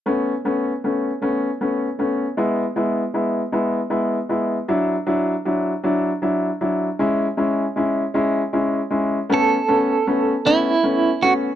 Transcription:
<<
  \new Staff \with { instrumentName = "Clean electric guitar" } { \time 6/8 \key a \major \tempo 4. = 52 r2. | r2. | r2. | r2. |
a'4. e'4 fis'8 | }
  \new Staff \with { instrumentName = "Upright piano" } { \time 6/8 \key a \major <a b cis'>8 <a b cis'>8 <a b cis'>8 <a b cis'>8 <a b cis'>8 <a b cis'>8 | <gis b e'>8 <gis b e'>8 <gis b e'>8 <gis b e'>8 <gis b e'>8 <gis b e'>8 | <fis d' e'>8 <fis d' e'>8 <fis d' e'>8 <fis d' e'>8 <fis d' e'>8 <fis d' e'>8 | <gis cis' e'>8 <gis cis' e'>8 <gis cis' e'>8 <gis cis' e'>8 <gis cis' e'>8 <gis cis' e'>8 |
<a b cis'>8 <a b cis'>8 <a b cis'>8 <a b cis'>8 <a b cis'>8 <a b cis'>8 | }
>>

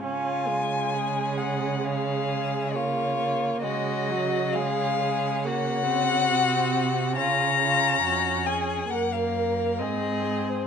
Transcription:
<<
  \new Staff \with { instrumentName = "Violin" } { \time 4/4 \key des \major \tempo 4 = 67 aes''4. ges''8 f''4 des''4 | ees''4 f''4 ges''2 | bes''4. aes''8 ges''16 f''8. ees''8. c''16 | }
  \new Staff \with { instrumentName = "Violin" } { \time 4/4 \key des \major f'4 aes'4 aes'4 f'4 | ges'4 aes'8 aes'8 ges'2 | f'8 f'8 ges'8 aes'8 bes'4 aes'4 | }
  \new Staff \with { instrumentName = "Viola" } { \time 4/4 \key des \major des'8 aes2~ aes8 bes8 bes8 | aes8 ges8 aes4 bes8 c'4. | des'2 bes4 c'4 | }
  \new Staff \with { instrumentName = "Cello" } { \clef bass \time 4/4 \key des \major des1 | des2. c4 | des4 f,4 ges,4 aes,4 | }
>>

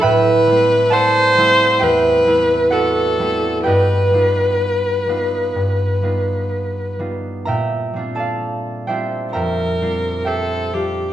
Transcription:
<<
  \new Staff \with { instrumentName = "Viola" } { \time 4/4 \key g \major \tempo 4 = 64 b'4 c''4 b'4 a'4 | b'2.~ b'8 r8 | r2 bes'4 a'8 g'8 | }
  \new Staff \with { instrumentName = "Harp" } { \time 4/4 \key g \major << { <a' b' c'' e'' g'' a'' b''>4 <a' d'' fis'' a''>4 <g' c'' e'' g''>4 <fis' b' d'' fis''>4 | <g' b' dis'' g''>1 | <bes' e'' g'' bes''>8. <a' d'' f'' a''>8. <g' c'' e'' g''>8 <bes' e'' g'' bes''>4 <g' c'' e'' g''>4 | } \\ { <a, a e'>8 <g a c' e'>4 <g a c' e'>8 e,8 <g a c' e'>4 <g a c' e'>8 | g,8 <g b dis' f'>4 <g b dis' f'>8 g,8 <g b dis' f'>4 <g b dis' f'>8 | bes,8 <g c' d' f'>4 <g c' d' f'>8 f,8 <g c' d' f'>4 <g c' d' f'>8 | } >> }
>>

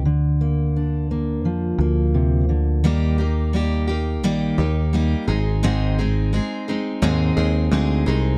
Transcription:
<<
  \new Staff \with { instrumentName = "Steel-string acoustic guitar" } { \time 4/4 \key aes \lydian \tempo 4 = 86 r1 | <ees g bes ees' g'>8 <bes ees' g'>8 <g bes ees' g'>8 <bes ees' g'>8 <ees g bes ees' g'>8 <bes ees' g'>8 <g bes ees' g'>8 <aes c' ees' aes'>8 | <aes, ees aes c' ees' aes'>8 <aes c' ees' aes'>8 <aes c' ees' aes'>8 <aes c' ees' aes'>8 <aes, ees aes c' ees' aes'>8 <aes c' ees' aes'>8 <aes c' ees' aes'>8 <aes c' ees' aes'>8 | }
  \new Staff \with { instrumentName = "Steel-string acoustic guitar" } { \clef bass \time 4/4 \key aes \lydian << { r8 bes8 d'8 bes4 bes4. | r1 | r1 | } \\ { d2 f4 c8 d8 | r1 | r1 | } >> }
  \new Staff \with { instrumentName = "Picked electric bass" } { \clef bass \time 4/4 \key aes \lydian d,2 f,8 d,4. | ees,2 bes,,8 ees,4 aes,,8~ | aes,,4. r8 ees,8 ees,8 d,8 c,8 | }
>>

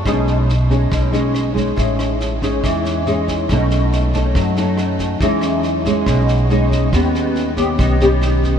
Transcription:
<<
  \new Staff \with { instrumentName = "Nylon-string guitar" } { \time 4/4 \key b \mixolydian \tempo 4 = 140 << { <gis cis' dis'>4 r8 <gis cis' dis'>4 <gis cis' dis'>4 <gis cis' dis'>8~ | <gis cis' dis'>4. <gis cis' dis'>4. <gis cis' dis'>4 | <a cis' dis'>4. <a cis' dis'>4 <a cis' dis'>4. | <gis cis' dis'>4. <gis cis' dis'>4. <gis cis' dis'>4 |
<b cis' g'>4. <b cis' g'>4 <b cis' g'>4. | } \\ { b,2 b,2 | a,2 e2 | b,2 fis2 | e2 b,2 |
dis2 dis2 | } >> }
  \new Staff \with { instrumentName = "Upright bass" } { \clef bass \time 4/4 \key b \mixolydian b,,2 b,,2 | a,,2 e,2 | b,,2 fis,2 | e,2 b,,2 |
dis,2 b,,2 | }
  \new DrumStaff \with { instrumentName = "Drums" } \drummode { \time 4/4 <bd ss sn>8 sn8 sn8 <bd sn>8 <bd ss sn>8 sn8 <ss sn>8 <bd sn>8 | <bd sn>8 <ss sn>8 sn8 <bd sn>8 <bd ss sn>8 sn8 sn8 <bd sn>8 | <bd ss sn>8 sn8 sn8 <bd sn>8 <bd ss sn>8 sn8 <ss sn>8 <bd sn>8 | <bd sn>8 <ss sn>8 sn8 <bd sn>8 <bd ss sn>8 sn8 sn8 <bd sn>8 |
<bd ss sn>8 sn8 sn8 <bd sn>8 <bd ss sn>8 sn8 <ss sn>8 <bd sn>8 | }
>>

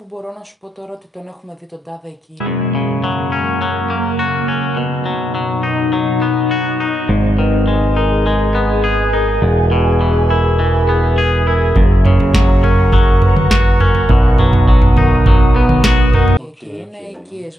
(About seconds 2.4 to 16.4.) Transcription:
<<
  \new Staff \with { instrumentName = "Vibraphone" } { \time 4/4 \key gis \minor \tempo 4 = 103 r1 | r1 | r8 b'4 ais'4 b'4 ais'8~ | ais'8 b'4 ais'4 b'4 ais'8 |
r8 cis''4 ais'4 b'4 ais'8~ | ais'8 b'4 ais'4 b'4 ais'8 | }
  \new Staff \with { instrumentName = "Ambient pad" } { \time 4/4 \key gis \minor << { <fis, ais>1 | <b, dis'>1 | <gis' gis''>1~ | <gis' gis''>1 |
<ais'' cis'''>1 | <b dis'''>1 | } \\ { cis1 | fis1 | dis''1 | e''1 |
fis''1~ | fis''1 | } >> }
  \new Staff \with { instrumentName = "Clean electric guitar" } { \clef bass \time 4/4 \key gis \minor fis,8 cis8 fis8 cis'8 fis8 ais8 fis'8 cis'8 | b,8 fis8 fis8 dis'8 fis8 b8 fis'8 dis'8 | gis,8 dis8 gis8 dis'8 gis8 b8 gis'8 dis'8 | e,8 b,8 e8 e'8 e8 b8 gis'8 e'8 |
fis,8 cis8 fis8 cis'8 fis4 fis'8 cis'8 | b,8 fis8 fis8 dis'8 fis8 b8 fis'8 dis'8 | }
  \new Staff \with { instrumentName = "Picked electric bass" } { \clef bass \time 4/4 \key gis \minor r1 | r1 | gis,,1 | e,,1 |
fis,,1 | b,,1 | }
  \new DrumStaff \with { instrumentName = "Drums" } \drummode { \time 4/4 r4 r4 r4 r4 | r4 r4 r4 r4 | r4 r4 r4 r4 | r4 r4 r4 r4 |
<bd tomfh>8 tomfh16 tomfh16 <bd sn>8 tomfh8 <bd tomfh>8 tomfh16 toml16 <bd sn>8 tomfh16 tomfh16 | <bd tomfh>8 tomfh16 tomfh16 bd16 tomfh16 <tomfh toml>8 <bd tomfh>8. toml16 <bd sn>8 tomfh16 tomfh16 | }
>>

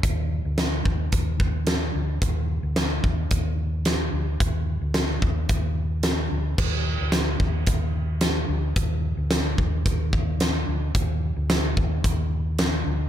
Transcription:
<<
  \new Staff \with { instrumentName = "Fingered electric bass" } { \clef bass \time 4/4 \key d \phrygian \tempo 4 = 110 ees,8. d,8. ees,8 ees,4. d,8 | ees,8. d,8. ees,8 ees,4. d,8 | ees,8. d,8. ees,8 ees,4. d,8 | ees,8. d,8. ees,8 ees,4. d,8 |
ees,8. d,8. ees,8 ees,4. d,8 | ees,8. d,8. ees,8 ees,4. d,8 | }
  \new DrumStaff \with { instrumentName = "Drums" } \drummode { \time 4/4 <hh bd>4 <hh sn>8 bd8 <hh bd>8 bd8 <hh sn>4 | <hh bd>4 <hh sn>8 bd8 <hh bd>4 <hh sn>4 | <hh bd>4 <hh sn>8 bd8 <hh bd>4 <hh sn>4 | <cymc bd>4 <hh sn>8 bd8 <hh bd>4 <hh sn>4 |
<hh bd>4 <hh sn>8 bd8 <hh bd>8 bd8 <hh sn>4 | <hh bd>4 <hh sn>8 bd8 <hh bd>4 <hh sn>4 | }
>>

